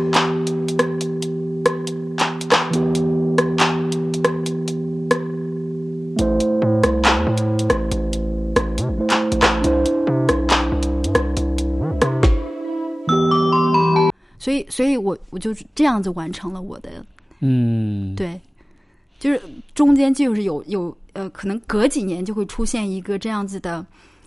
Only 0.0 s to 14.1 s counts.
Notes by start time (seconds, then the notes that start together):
Already playing: E3 B3 G4
0.14 clap, closed hi-hat
0.47 closed hi-hat
0.68 closed hi-hat
0.79 cross-stick, closed hi-hat
1.01 closed hi-hat
1.22 closed hi-hat
1.66 cross-stick, closed hi-hat
1.87 closed hi-hat
2.20 clap, closed hi-hat
2.41 closed hi-hat
2.52 cross-stick, clap, closed hi-hat
2.71 E3 B3, closed hi-hat
2.76 G4
2.95 closed hi-hat
3.38 cross-stick, closed hi-hat
3.60 clap, closed hi-hat
3.92 closed hi-hat
4.14 closed hi-hat
4.25 cross-stick, closed hi-hat
4.46 closed hi-hat
4.68 closed hi-hat
5.11 cross-stick, closed hi-hat
6.17 A1 A3 E4, closed hi-hat
6.21 C5
6.40 closed hi-hat
6.62 A2
6.84 C2, cross-stick, closed hi-hat
7.05 clap, closed hi-hat
7.16 E2
7.27 A2
7.38 closed hi-hat
7.59 closed hi-hat
7.70 A1, cross-stick, closed hi-hat
7.91 A1, closed hi-hat
8.13 closed hi-hat
8.56 A1, cross-stick, closed hi-hat
8.78 C3, closed hi-hat
8.89 A1
8.98 A3 E4 C5
9.10 clap, closed hi-hat
9.32 A1, closed hi-hat
9.43 A1, cross-stick, clap, closed hi-hat
9.62 C2 D4 E4, closed hi-hat
9.67 C5
9.86 closed hi-hat
10.07 C3
10.29 B1, cross-stick, closed hi-hat
10.50 clap, closed hi-hat
10.72 C2
10.83 closed hi-hat
11.04 G2, closed hi-hat
11.15 C2, cross-stick, closed hi-hat
11.37 C2, closed hi-hat, swell
11.58 closed hi-hat
11.80 E3
11.91 C2
12.02 C3, cross-stick, closed hi-hat
12.23 kick, snare
13.07 E3 G3 B3 G4 E6
13.12 G4
13.31 D6
13.53 C6
13.74 B5
13.96 A5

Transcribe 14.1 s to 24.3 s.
所以，所以我我就这样子完成了我的，嗯，对，就是中间就是有有呃，可能隔几年就会出现一个这样子的